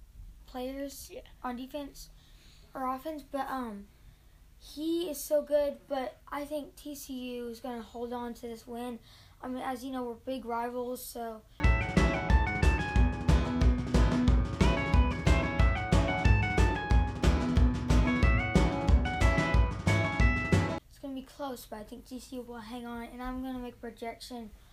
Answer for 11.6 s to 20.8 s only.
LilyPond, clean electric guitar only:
\new Staff \with { instrumentName = "Clean electric guitar" } { \time 4/4 \key a \major \tempo 4 = 182 << { e''8 fis''8 e''8 fis''8 a''8 fis''8 a''8 gis''8~ | gis''2~ gis''8 r4. | r4 b'8 cis''8 b'8 cis''8 c''8 cis''8 | e''8 fis''8 e''8 fis''8 a''8 fis''8 a''8 gis''8~ |
gis''2~ gis''8 r4 cis''8 | e''8 fis''2 fis''8 e''8 e''8 | r1 | } \\ { r1 | r1 | r1 | r1 |
r1 | r2. r8 b'8~ | b'8 r8 cis''8 cis''8 e''4. r8 | } >> }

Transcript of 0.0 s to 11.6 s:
players Yeah. on defense or offense, but um, he is so good. But I think TCU is gonna hold on to this win. I mean, as you know, we're big rivals, so